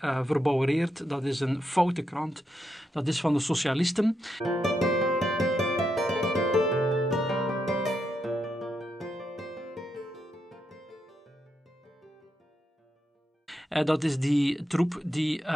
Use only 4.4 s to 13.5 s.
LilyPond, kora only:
<<
  \new Staff \with { instrumentName = "Kora" } { \time 12/8 \key f \major \tempo 4. = 106 g''8 d''8 g'4 c''4 f'4 bes'8 a'4 d''8~ | d''8 a''8 d'8 c'8 g'4 bes'4 e''8 d''4 g''8~ | g''8 d''8 g'8 f'4. f'4 bes'8 a'4 d''8~ | d''8 a'4 c'8 g'4 bes'4 e''8 d''4 g''8 | }
  \new Staff \with { instrumentName = "Kora" } { \clef bass \time 12/8 \key f \major f4 r8 c'4 c'4 r8 c'4 f'4 | c4 r8 g4 g8 r4 bes,4 bes4 | f4 r8 c'4 c'4 r8 c'4 f'4 | c4 r8 g4 g8 r4 bes,4 bes4 | }
>>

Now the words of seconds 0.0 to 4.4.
uh, verbouwereerd, dat is een foute krant. Dat is van de socialisten.